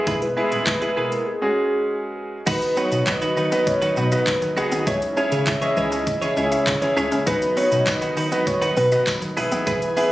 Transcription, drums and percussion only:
0.07 kick loud
0.07 closed hi-hat medium
0.22 closed hi-hat soft
0.52 closed hi-hat soft
0.67 kick loud
0.67 clap loud
0.67 closed hi-hat medium
0.82 closed hi-hat soft
1.12 closed hi-hat soft
2.47 kick loud
2.47 closed hi-hat medium
2.47 crash medium
2.47 shaker medium
2.62 closed hi-hat medium
2.62 shaker medium
2.77 shaker medium
2.92 closed hi-hat soft
2.92 shaker medium
3.07 kick loud
3.07 clap loud
3.07 closed hi-hat medium
3.07 shaker medium
3.22 closed hi-hat soft
3.22 shaker soft
3.37 shaker medium
3.52 closed hi-hat soft
3.52 shaker medium
3.67 kick loud
3.67 closed hi-hat medium
3.67 shaker medium
3.82 closed hi-hat medium
3.82 shaker soft
3.97 shaker medium
4.12 closed hi-hat soft
4.12 shaker medium
4.27 kick loud
4.27 clap loud
4.27 closed hi-hat medium
4.27 shaker medium
4.42 closed hi-hat medium
4.42 shaker medium
4.57 shaker medium
4.72 closed hi-hat soft
4.72 shaker medium
4.87 kick loud
4.87 closed hi-hat medium
4.87 shaker medium
5.02 closed hi-hat medium
5.02 shaker medium
5.17 shaker medium
5.32 closed hi-hat soft
5.32 shaker medium
5.47 kick loud
5.47 clap loud
5.47 closed hi-hat medium
5.47 shaker medium
5.62 closed hi-hat medium
5.62 shaker soft
5.77 shaker medium
5.92 closed hi-hat soft
5.92 shaker medium
6.07 kick loud
6.07 closed hi-hat medium
6.07 shaker medium
6.22 closed hi-hat soft
6.22 shaker medium
6.37 shaker medium
6.52 closed hi-hat soft
6.52 shaker medium
6.67 kick loud
6.67 clap loud
6.67 closed hi-hat medium
6.67 shaker medium
6.82 closed hi-hat medium
6.82 shaker medium
6.97 shaker medium
7.12 closed hi-hat soft
7.12 shaker medium
7.27 kick loud
7.27 closed hi-hat medium
7.27 shaker medium
7.42 closed hi-hat medium
7.42 shaker medium
7.57 open hi-hat medium
7.57 shaker medium
7.72 closed hi-hat soft
7.72 shaker medium
7.87 kick loud
7.87 clap loud
7.87 closed hi-hat medium
7.87 tambourine medium
7.87 shaker medium
8.02 closed hi-hat medium
8.02 shaker medium
8.17 open hi-hat medium
8.17 shaker medium
8.32 closed hi-hat soft
8.32 shaker medium
8.47 kick loud
8.47 closed hi-hat medium
8.47 shaker medium
8.62 closed hi-hat medium
8.62 shaker medium
8.77 open hi-hat medium
8.77 shaker medium
8.92 closed hi-hat soft
8.92 shaker medium
9.07 kick loud
9.07 clap loud
9.07 closed hi-hat medium
9.07 tambourine medium
9.07 shaker medium
9.22 closed hi-hat medium
9.22 shaker medium
9.37 open hi-hat medium
9.37 shaker medium
9.52 closed hi-hat soft
9.52 shaker medium
9.67 kick loud
9.67 closed hi-hat medium
9.67 shaker medium
9.82 closed hi-hat medium
9.82 shaker medium
9.97 open hi-hat medium
9.97 shaker medium

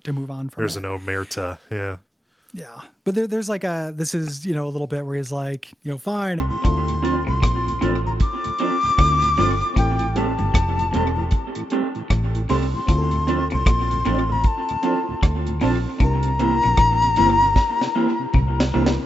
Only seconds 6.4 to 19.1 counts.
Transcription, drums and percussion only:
6.65 kick loud
6.65 closed hi-hat loud
6.88 closed hi-hat medium
7.05 closed hi-hat medium
7.43 kick loud
7.43 cross-stick loud
7.43 closed hi-hat loud
7.68 closed hi-hat medium
7.82 closed hi-hat medium
8.20 kick loud
8.20 closed hi-hat medium
8.44 closed hi-hat medium
8.58 closed hi-hat medium
8.98 kick loud
8.98 cross-stick loud
8.98 closed hi-hat medium
9.22 closed hi-hat medium
9.37 open hi-hat medium
9.61 closed hi-hat soft
9.76 kick loud
9.76 closed hi-hat medium
9.99 closed hi-hat medium
10.16 closed hi-hat medium
10.39 closed hi-hat soft
10.54 kick loud
10.54 cross-stick loud
10.54 closed hi-hat loud
10.79 closed hi-hat medium
10.94 closed hi-hat medium
11.31 kick loud
11.31 closed hi-hat medium
11.55 closed hi-hat medium
11.70 closed hi-hat medium
11.95 closed hi-hat soft
12.10 kick loud
12.10 cross-stick loud
12.10 closed hi-hat medium
12.35 closed hi-hat medium
12.49 open hi-hat medium
12.88 kick loud
12.88 closed hi-hat loud
13.11 closed hi-hat medium
13.28 closed hi-hat medium
13.51 closed hi-hat soft
13.66 kick loud
13.66 cross-stick loud
13.66 closed hi-hat loud
13.91 closed hi-hat medium
14.05 closed hi-hat medium
14.44 kick loud
14.44 closed hi-hat medium
14.69 closed hi-hat medium
14.83 closed hi-hat medium
15.23 kick loud
15.23 cross-stick loud
15.23 closed hi-hat medium
15.47 closed hi-hat medium
15.61 open hi-hat medium
16.00 kick loud
16.00 closed hi-hat loud
16.23 closed hi-hat medium
16.39 closed hi-hat medium
16.62 closed hi-hat soft
16.77 kick loud
16.77 cross-stick loud
16.77 closed hi-hat loud
17.02 closed hi-hat medium
17.16 closed hi-hat medium
17.56 kick loud
17.56 snare medium
17.81 snare medium
18.34 kick loud
18.34 mid tom medium
18.60 snare loud
18.86 snare loud

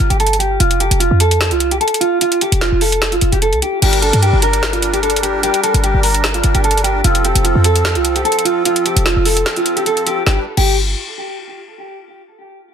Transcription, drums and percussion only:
0.10 closed hi-hat soft
0.20 closed hi-hat soft
0.27 closed hi-hat medium
0.33 closed hi-hat medium
0.40 closed hi-hat medium
0.60 closed hi-hat medium
0.71 closed hi-hat medium
0.80 closed hi-hat medium
0.91 closed hi-hat loud
1.00 closed hi-hat medium
1.20 closed hi-hat medium
1.31 closed hi-hat medium
1.41 snare loud
1.41 closed hi-hat medium
1.51 closed hi-hat medium
1.60 closed hi-hat medium
1.71 closed hi-hat medium
1.81 closed hi-hat soft
1.88 closed hi-hat medium
1.94 closed hi-hat medium
2.01 closed hi-hat medium
2.21 closed hi-hat medium
2.32 closed hi-hat medium
2.41 closed hi-hat medium
2.52 closed hi-hat loud
2.61 snare loud
2.61 closed hi-hat medium
2.81 open hi-hat medium
2.92 closed hi-hat medium
3.02 snare loud
3.02 closed hi-hat medium
3.12 closed hi-hat medium
3.21 closed hi-hat medium
3.32 closed hi-hat soft
3.42 closed hi-hat medium
3.53 closed hi-hat soft
3.62 closed hi-hat medium
3.82 closed hi-hat medium
3.82 crash loud
3.93 closed hi-hat medium
4.02 closed hi-hat medium
4.13 closed hi-hat loud
4.23 closed hi-hat medium
4.42 closed hi-hat medium
4.53 closed hi-hat medium
4.63 snare loud
4.63 closed hi-hat medium
4.73 closed hi-hat medium
4.82 closed hi-hat medium
4.94 closed hi-hat medium
5.03 closed hi-hat soft
5.10 closed hi-hat medium
5.16 closed hi-hat medium
5.23 closed hi-hat medium
5.43 closed hi-hat medium
5.54 closed hi-hat medium
5.64 closed hi-hat medium
5.74 closed hi-hat loud
5.84 closed hi-hat medium
6.03 open hi-hat medium
6.14 closed hi-hat medium
6.24 snare loud
6.24 closed hi-hat medium
6.34 closed hi-hat medium
6.44 closed hi-hat medium
6.55 closed hi-hat medium
6.64 closed hi-hat soft
6.71 closed hi-hat medium
6.78 closed hi-hat medium
6.84 closed hi-hat medium
7.04 closed hi-hat medium
7.15 closed hi-hat medium
7.25 closed hi-hat medium
7.35 closed hi-hat loud
7.45 closed hi-hat medium
7.64 closed hi-hat medium
7.76 closed hi-hat medium
7.85 snare loud
7.85 closed hi-hat medium
7.95 closed hi-hat medium
8.05 closed hi-hat medium
8.16 closed hi-hat soft
8.25 closed hi-hat soft
8.32 closed hi-hat medium
8.39 closed hi-hat medium
8.45 closed hi-hat medium
8.65 closed hi-hat medium
8.76 closed hi-hat medium
8.86 closed hi-hat medium
8.97 closed hi-hat loud
9.06 snare loud
9.06 closed hi-hat medium
9.25 open hi-hat medium
9.37 closed hi-hat medium
9.46 snare loud
9.46 closed hi-hat medium
9.56 closed hi-hat medium
9.66 closed hi-hat medium
9.77 closed hi-hat medium
9.86 closed hi-hat medium
9.97 closed hi-hat soft
10.07 closed hi-hat medium
10.27 snare medium
10.57 crash medium

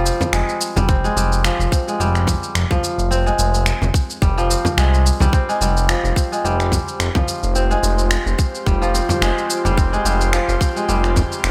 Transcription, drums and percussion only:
0.06 shaker medium
0.21 frame drum medium
0.21 shaker soft
0.33 finger snap loud
0.33 shaker soft
0.49 shaker soft
0.61 shaker medium
0.77 frame drum medium
0.77 shaker soft
0.89 kick loud
0.89 shaker soft
1.05 shaker soft
1.17 shaker medium
1.33 shaker soft
1.44 finger snap medium
1.44 shaker soft
1.61 shaker soft
1.72 kick loud
1.72 shaker medium
1.88 shaker soft
2.01 shaker soft
2.15 finger snap soft
2.15 shaker soft
2.27 kick medium
2.27 frame drum medium
2.27 shaker medium
2.43 shaker soft
2.55 finger snap loud
2.55 shaker soft
2.71 kick loud
2.71 frame drum medium
2.71 shaker soft
2.84 shaker medium
2.99 shaker soft
3.12 shaker soft
3.27 shaker soft
3.39 shaker medium
3.55 shaker soft
3.66 finger snap medium
3.66 shaker soft
3.82 frame drum medium
3.82 shaker soft
3.94 kick loud
3.94 shaker medium
4.10 shaker soft
4.22 kick loud
4.22 shaker soft
4.38 shaker soft
4.51 shaker medium
4.65 frame drum medium
4.65 shaker soft
4.78 finger snap loud
4.78 shaker soft
4.94 shaker soft
5.06 shaker medium
5.20 frame drum medium
5.20 shaker soft
5.33 kick loud
5.33 shaker soft
5.50 shaker soft
5.62 shaker medium
5.77 shaker soft
5.89 finger snap medium
5.89 shaker soft
6.05 shaker soft
6.16 kick loud
6.16 shaker medium
6.33 shaker soft
6.45 shaker soft
6.60 finger snap soft
6.60 shaker soft
6.72 kick medium
6.72 frame drum medium
6.72 shaker medium
6.88 shaker soft
7.00 finger snap medium
7.00 shaker soft
7.15 kick loud
7.15 frame drum medium
7.15 shaker soft
7.28 shaker medium
7.43 shaker soft
7.56 shaker soft
7.71 shaker soft
7.84 shaker medium
7.99 shaker soft
8.11 finger snap medium
8.11 shaker soft
8.27 shaker soft
8.39 kick loud
8.39 shaker medium
8.55 shaker soft
8.66 kick medium
8.66 shaker soft
8.83 shaker soft
8.95 shaker medium
9.09 frame drum medium
9.09 shaker soft
9.22 finger snap medium
9.22 shaker soft
9.38 shaker soft
9.50 shaker medium
9.65 frame drum medium
9.65 shaker soft
9.78 kick loud
9.78 shaker soft
9.94 shaker soft
10.06 shaker medium
10.21 shaker soft
10.33 finger snap loud
10.33 shaker soft
10.49 shaker soft
10.61 kick medium
10.61 shaker medium
10.77 shaker soft
10.89 shaker soft
11.04 finger snap soft
11.04 shaker soft
11.16 kick medium
11.16 frame drum medium
11.16 shaker medium
11.32 shaker soft
11.44 finger snap loud
11.44 shaker soft

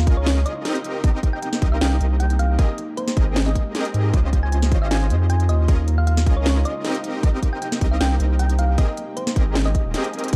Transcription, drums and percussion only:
0.07 kick loud
0.07 closed hi-hat medium
0.26 snare loud
0.26 closed hi-hat medium
0.46 closed hi-hat medium
0.65 snare medium
0.65 closed hi-hat medium
0.75 closed hi-hat medium
0.84 closed hi-hat medium
1.04 kick loud
1.04 closed hi-hat medium
1.23 kick medium
1.23 closed hi-hat medium
1.43 closed hi-hat medium
1.53 snare medium
1.62 kick loud
1.62 closed hi-hat medium
1.81 snare loud
1.81 closed hi-hat medium
2.01 closed hi-hat medium
2.20 closed hi-hat medium
2.30 closed hi-hat medium
2.39 closed hi-hat medium
2.59 kick loud
2.59 closed hi-hat medium
2.78 closed hi-hat medium
2.97 closed hi-hat medium
3.08 snare medium
3.17 kick loud
3.17 closed hi-hat medium
3.36 snare loud
3.36 closed hi-hat medium
3.55 kick medium
3.55 closed hi-hat medium
3.75 snare medium
3.75 closed hi-hat medium
3.85 closed hi-hat medium
3.94 closed hi-hat medium
4.14 kick loud
4.14 closed hi-hat medium
4.33 kick medium
4.33 closed hi-hat medium
4.52 closed hi-hat medium
4.62 snare medium
4.72 kick loud
4.72 closed hi-hat medium
4.91 snare loud
4.91 closed hi-hat medium
5.10 closed hi-hat medium
5.30 closed hi-hat medium
5.40 closed hi-hat medium
5.49 closed hi-hat medium
5.68 kick loud
5.68 closed hi-hat medium
5.88 closed hi-hat medium
6.07 closed hi-hat medium
6.17 snare medium
6.26 kick loud
6.26 closed hi-hat medium
6.46 snare loud
6.46 closed hi-hat medium
6.65 closed hi-hat medium
6.85 snare medium
6.85 closed hi-hat medium
6.95 closed hi-hat medium
7.04 closed hi-hat medium
7.23 kick loud
7.23 closed hi-hat medium
7.43 kick medium
7.43 closed hi-hat medium
7.62 closed hi-hat medium
7.72 snare medium
7.81 kick loud
7.81 closed hi-hat medium
8.01 snare loud
8.01 closed hi-hat medium
8.20 closed hi-hat medium
8.39 closed hi-hat medium
8.49 closed hi-hat medium
8.59 closed hi-hat medium
8.78 kick loud
8.78 closed hi-hat medium
8.97 closed hi-hat medium
9.17 closed hi-hat medium
9.27 snare medium
9.36 kick loud
9.36 closed hi-hat medium
9.55 snare loud
9.55 closed hi-hat medium
9.75 kick medium
9.75 closed hi-hat medium
9.94 snare medium
9.94 closed hi-hat medium
10.04 closed hi-hat medium
10.13 closed hi-hat medium
10.19 closed hi-hat medium
10.24 closed hi-hat medium
10.28 closed hi-hat medium

